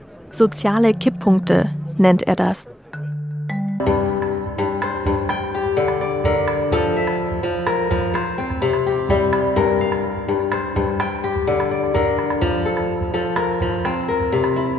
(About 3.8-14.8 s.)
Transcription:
Already playing: kora C3 G3 C4 E4 G4
3.86 kora G2, calabash thump, calabash click
4.22 calabash click
4.46 calabash thump
4.58 kora G2
4.82 kora C5, calabash click
4.94 calabash click
5.06 kora G2, calabash thump
5.29 kora G5, calabash click
5.54 kora G4
5.65 calabash thump, calabash click
5.77 kora D3, calabash click
5.88 calabash click
6.01 kora D5
6.24 kora D3 A#4, calabash thump
6.48 calabash click
6.59 calabash click
6.72 kora F3 A4, calabash thump, calabash click
6.96 kora E5
7.07 calabash click
7.31 calabash thump
7.43 kora F3
7.67 kora A#4, calabash click
7.79 calabash click
7.91 kora F3, calabash thump
8.14 kora C5, calabash click
8.38 kora C4
8.50 calabash thump, calabash click
8.62 kora C3, calabash click
8.73 calabash click
8.86 kora G4
9.09 kora G3 E4, calabash thump
9.33 calabash click
9.45 calabash click
9.56 kora G2 A#4, calabash thump
9.81 kora F5
9.92 calabash click
10.04 calabash click
10.16 calabash thump
10.28 kora G2
10.40 calabash click
10.52 kora C5, calabash click
10.76 kora G2, calabash thump
10.88 calabash click
11.00 kora G5, calabash click
11.24 kora G4
11.36 calabash thump
11.47 kora D3
11.60 calabash click
11.71 kora D5
11.84 calabash click
11.94 kora D3 A#4, calabash thump
12.07 calabash thump
12.19 calabash click
12.30 calabash click
12.41 kora F3, calabash thump, calabash click
12.65 kora A4
12.77 calabash click
13.01 calabash thump
13.14 kora F3 A4
13.36 kora A#4, calabash click
13.49 calabash click
13.61 kora F3, calabash thump
13.85 kora C4, calabash click
14.08 kora A#4
14.20 calabash thump, calabash click
14.32 kora C3, calabash click
14.44 calabash click
14.56 kora E4

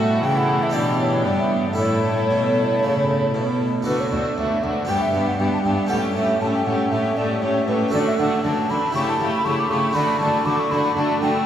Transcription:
Already playing: harpsichord A2 C#4 E4 A4, cello section A2, viola section A3, violin section F#4 A4
0.00 flute E5
0.23 cello section C#3, harpsichord C#3, viola section E3, violin section E4 A4, flute G5
0.37 flute F#5
0.63 flute E5
0.70 harpsichord D4 G4 D5
0.74 cello section B2, harpsichord B2, violin section D4 G4, flute D5
1.00 flute C#5
1.25 harpsichord G2, cello section G2, viola section B3, flute D5
1.38 flute E5
1.66 flute D5
1.73 harpsichord E4 A4
1.78 cello section A2, harpsichord A2, viola section A3, violin section E4 A4, flute C#5
2.30 cello section B2, harpsichord B2
2.83 cello section C#3, harpsichord C#3
3.34 harpsichord B2, cello section B2
3.82 harpsichord D4 F#4 A4
3.86 cello section D2, harpsichord D2, viola section A3, violin section D4 F#4, flute B4
4.00 flute C#5
4.12 cello section D2, harpsichord D2, viola section A3, violin section D4 F#4, flute D5
4.38 harpsichord D2, cello section D2, viola section A3, violin section D4 F#4, flute E5
4.63 cello section D2, harpsichord D2, viola section A3, violin section D4 F#4, flute F#5
4.85 cello section G2, viola section B3, harpsichord D4 G4 B4, violin section G4
4.89 harpsichord G2, violin section D4, flute G5
5.02 flute E5
5.14 cello section G2, harpsichord G2, viola section B3, violin section D4 G4
5.28 flute F#5
5.39 cello section G2, harpsichord G2, viola section B3, violin section D4 G4, flute G5
5.53 flute A5
5.64 cello section G2, harpsichord G2, viola section B3, violin section D4 G4, flute G5
5.86 cello section A2, viola section A3, harpsichord C#4 G4 A4, violin section G4, flute F#5
5.91 harpsichord A2, violin section C#4
6.15 cello section A2, harpsichord A2, viola section A3, violin section C#4 G4, flute E5
6.40 cello section A2, harpsichord A2, viola section A3, violin section C#4 G4, flute A5
6.54 flute G5
6.66 cello section A2, harpsichord A2, viola section A3, violin section C#4 G4, flute F#5
6.92 cello section A2, harpsichord A2, viola section A3, violin section C#4 G4, flute E5
7.17 cello section A2, harpsichord A2, viola section A3, violin section C#4 G4, flute D5
7.42 cello section A2, harpsichord A2, viola section A3, violin section C#4 G4, flute C#5
7.68 cello section A2, harpsichord A2, viola section A3, violin section C#4 G4, flute B4
7.88 harpsichord A3 F#4 A4
7.93 harpsichord D3, cello section D3, viola section A3, violin section D4 F#4, flute D5
8.07 flute E5
8.18 harpsichord D3, cello section D3, viola section A3, violin section D4 F#4, flute F#5
8.44 cello section D3, harpsichord D3, viola section A3, violin section D4 F#4, flute A5
8.69 cello section D3, harpsichord D3, viola section A3, violin section D4 F#4, flute B5
8.91 cello section C#3, harpsichord A3 E4 G4, violin section G4
8.95 harpsichord C#3, viola section A3, violin section E4, flute C#6
9.07 flute A5
9.20 cello section C#3, harpsichord C#3, viola section A3, violin section E4 G4
9.33 flute B5
9.45 cello section C#3, harpsichord C#3, viola section A3, violin section E4 G4, flute C#6
9.58 flute D6
9.70 cello section C#3, harpsichord C#3, viola section A3, violin section E4 G4, flute C#6
9.91 harpsichord A3 D4 F#4, viola section A3, flute B5
9.95 cello section D3, harpsichord D3, violin section D4 F#4
10.20 cello section D3, harpsichord D3, viola section A3, violin section D4 F#4, flute A5
10.45 cello section D3, harpsichord D3, viola section A3, violin section D4 F#4, flute D6
10.59 flute C#6
10.71 cello section D3, harpsichord D3, viola section A3, violin section D4 F#4, flute B5
10.96 cello section D3, harpsichord D3, viola section A3, violin section D4 F#4, flute A5
11.21 cello section D3, harpsichord D3, viola section A3, violin section D4 F#4, flute G5

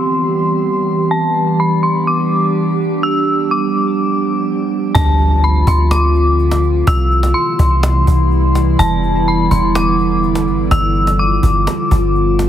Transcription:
Already playing: ambient pad E3 G3 B3 C4 G4, synth bell C6, downlifter
1.11 ambient pad G3 B3 D4 G4, synth bell A5
1.60 synth bell B5
1.83 synth bell C6
2.07 synth bell D6
3.03 ambient pad F3 B3, synth bell E6
3.51 synth bell D6
4.95 808-style bass D2, ambient pad D3 F3 A3 C4 F4, synth bell A5, cajon bass, impact
5.19 cajon slap
5.43 synth bell B5, cajon slap
5.67 808-style bass D2, synth bell C6, cajon bass
5.91 synth bell D6, cajon slap
6.15 cajon slap
6.39 cajon slap
6.51 cajon slap
6.87 808-style bass C2, ambient pad C3 E3 G3 B3 E4, synth bell E6, cajon bass
7.11 cajon slap
7.23 cajon slap
7.34 synth bell C6, cajon slap
7.59 808-style bass C2, cajon bass
7.83 cajon slap
8.07 808-style bass C2, cajon bass
8.31 cajon slap
8.55 cajon slap
8.79 808-style bass E1, ambient pad D3 B3, synth bell A5, cajon bass
9.03 cajon slap
9.27 synth bell B5, cajon slap
9.51 808-style bass E1, synth bell C6, cajon bass
9.75 synth bell D6, cajon slap
9.99 cajon slap
10.23 cajon slap
10.35 cajon slap
10.47 808-style bass G1, cajon slap
10.71 808-style bass G1, ambient pad F3 B3 F4, synth bell E6, cajon bass
10.95 cajon slap
11.07 cajon slap
11.19 synth bell D6
11.43 808-style bass G1, cajon bass
11.67 cajon slap
11.91 808-style bass G1, cajon bass
11.99 cajon slap
12.07 cajon slap
12.15 cajon slap
12.39 cajon slap
12.45 cajon slap

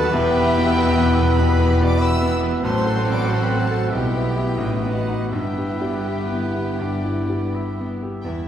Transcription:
Already playing: grand piano D#2 D#3 B3 F#4 B4, violin section F#4 A5, clarinet A4, trumpet B4
0.10 double bass section E1, cello section E2, grand piano E2, viola section E3 B3, french horn section B3 E4, bassoon B3, clarinet G4, violin section G4 B4 G5, flute E5, oboe E5
0.37 grand piano B4
0.57 grand piano B2
0.78 grand piano B4
0.98 grand piano B3
1.19 grand piano B4
1.37 grand piano B2, viola section E3 B3, bassoon B3, violin section G4 B4 B5, clarinet B4, oboe E5, flute G5
1.59 grand piano B4
1.81 grand piano B2, clarinet D5, flute B5
1.86 violin section D6
1.99 viola section E3 B3, bassoon B3, violin section G4 B4 E6, grand piano B4, clarinet E5, oboe E5, flute B5
2.21 grand piano B3
2.43 grand piano B4
2.62 grand piano A1, double bass section A1, cello section A2, viola section F#3 C4, french horn section A3 F#4, bassoon C4, violin section F#4 A4 C6, clarinet C5, trumpet C5, oboe F#5, flute A5
2.86 grand piano A4
3.07 grand piano A2
3.12 clarinet D5, flute B5, violin section D6
3.26 grand piano A4, clarinet C5, flute A5, violin section C6
3.43 clarinet B4, flute G5, violin section B5
3.51 grand piano C4
3.60 clarinet A4, flute F#5, violin section A5
3.71 grand piano A4
3.89 double bass section B1, grand piano B1, cello section B2, viola section G3 B3, bassoon B3, french horn section B3 E4, violin section E4 G4 G5, clarinet G4, trumpet B4, oboe E5, flute E5
4.15 grand piano B3
4.24 viola section A3
4.36 grand piano E4 G4
4.56 grand piano A1, double bass section A1, cello section A2, french horn section B3 D#4, viola section B3, bassoon B3, violin section F#4, trumpet B4, oboe D#5
4.61 violin section D#4
4.83 grand piano B3
4.94 clarinet F#4, flute D#5, violin section F#5
5.08 grand piano D#4 F#4
5.30 double bass section G1, cello section G2, grand piano G2, bassoon B3, french horn section B3 E4, viola section B3, violin section E4 G4 G5, clarinet G4, trumpet B4, flute E5, oboe E5
5.57 grand piano G4
5.81 grand piano G3
6.05 grand piano G4, oboe B4
6.31 grand piano B3
6.55 grand piano G4
6.79 grand piano G2, oboe D5
7.05 grand piano E4
7.30 grand piano G3
7.54 grand piano G4, oboe E5
7.80 grand piano B3
8.03 grand piano G4
8.22 grand piano E2, double bass section E2, viola section B3 E4, cello section E4, violin section B4 E5 G5

